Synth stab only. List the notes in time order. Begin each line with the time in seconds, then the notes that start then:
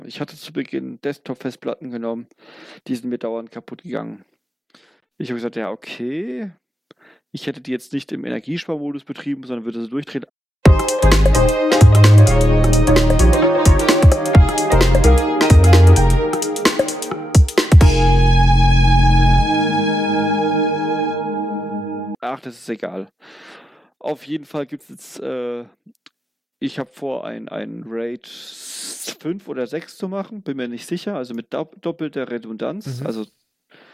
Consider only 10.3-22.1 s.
10.66 D#4 G4 G#4 C5
11.02 D#4 G4 G#4 C5
11.35 D#4 G4 G#4 C5
11.72 D#4 G4 G#4 C5
11.81 D#4 G4 G#4 C5
12.04 D#4 G4 G#4 C5
12.18 D#4 F4 G4 C#5
12.87 D#4 F4 G4 C#5
13.19 D#4 F4 G4 C#5
13.42 D#4 F4 G4 C#5
13.65 D#4 F4 G4 C#5
13.89 D#4 F4 G4 C#5
14.72 D#4 G4 G#4 A#4
15.04 D#4 G4 G#4 A#4
15.41 D#4 G4 G#4 A#4
15.50 D#4 G4 G#4
15.73 D#4 G4 G#4 A#4
15.87 D#4 G4 G#4 A#4
17.81 D#4 F4 G#4 A#4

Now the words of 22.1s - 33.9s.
Ach, das ist egal. Auf jeden Fall gibt es jetzt, äh, ich habe vor, ein, ein RAID 5 oder 6 zu machen, bin mir nicht sicher, also mit doppelter Redundanz, mhm. also